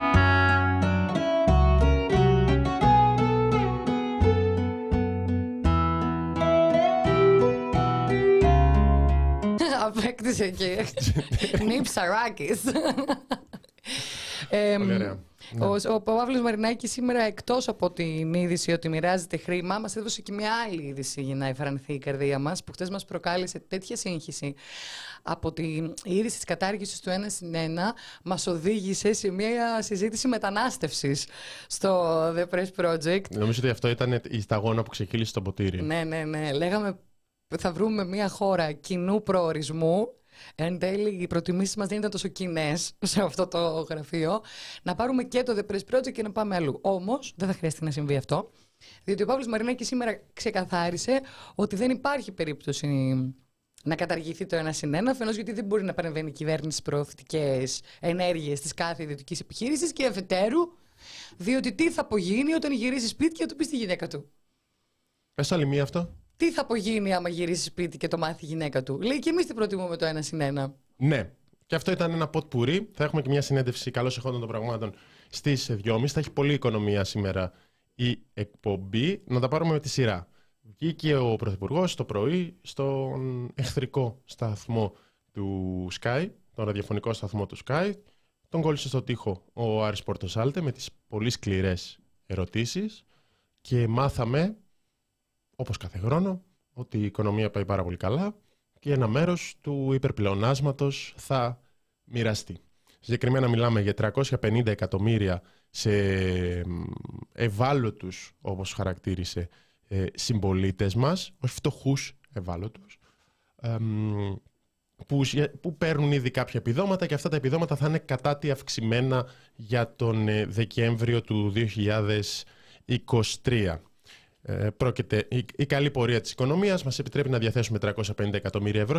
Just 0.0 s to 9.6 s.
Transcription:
0.00 0.15 B3 medium
0.00 0.14 C#4 medium
0.14 1.01 F#2 loud
0.14 0.81 F#3 medium
0.14 0.62 C#4 loud
0.49 0.81 C#4 medium
0.82 1.14 F#3 medium
0.82 1.07 D4 medium
1.09 1.15 F#4 medium
1.15 1.47 C#4 medium
1.15 1.46 E4 medium
1.47 1.91 C#2 loud
1.47 1.81 F#3 medium
1.47 1.80 F#4 medium
1.81 2.15 C#4 medium
1.81 2.09 A#4 loud
2.09 2.49 F#4 medium
2.09 2.16 G4 medium
2.14 2.58 C2 medium
2.14 2.49 F#3 medium
2.48 2.82 C#4 medium
2.48 2.53 G4 medium
2.65 2.81 F#4 medium
2.81 3.72 B1 loud
2.81 3.17 B3 medium
2.81 3.17 G#4 loud
3.18 3.51 B3 medium
3.18 3.51 A4 medium
3.52 3.85 B3 soft
3.52 3.86 F#4 medium
3.87 4.20 B3 medium
3.87 4.22 G#4 medium
4.20 4.67 F#2 medium
4.20 4.55 B3 medium
4.20 5.25 A4 medium
4.57 4.91 B3 medium
4.91 5.38 F#2 medium
4.91 5.27 B3 soft
5.28 5.63 B3 soft
5.64 6.55 E2 medium
5.64 6.35 E3 medium
6.01 6.34 B3 soft
6.36 6.69 E3 soft
6.41 6.73 E4 medium
6.70 7.03 B3 medium
6.70 7.06 F#4 medium
7.04 7.49 B1 medium
7.04 7.37 E3 medium
7.04 7.37 G4 medium
7.39 7.72 B3 medium
7.39 7.75 B4 medium
7.73 8.17 B1 medium
7.73 8.06 E3 medium
7.73 8.06 F#4 medium
8.07 8.40 B3 soft
8.07 8.43 G4 medium
8.41 9.29 C#2 loud
8.41 9.07 C#3 medium
8.41 9.40 F4 medium
8.74 9.07 G#3 medium
9.09 9.41 C#3 soft
9.42 9.58 G#3 medium

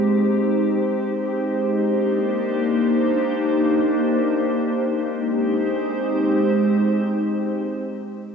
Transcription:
0.00 1.69 G#3 medium
0.00 1.68 C4 medium
0.00 1.68 D#4 medium
0.00 1.69 G4 medium
0.00 1.68 C5 medium
1.72 5.02 A#3 medium
1.72 5.02 D4 medium
1.72 5.02 D#4 medium
1.72 5.02 G4 medium
1.72 5.02 C5 medium
5.05 8.34 G#3 medium
5.05 8.34 C4 medium
5.05 8.34 D#4 medium
5.05 8.34 G4 medium
5.05 8.34 C5 medium

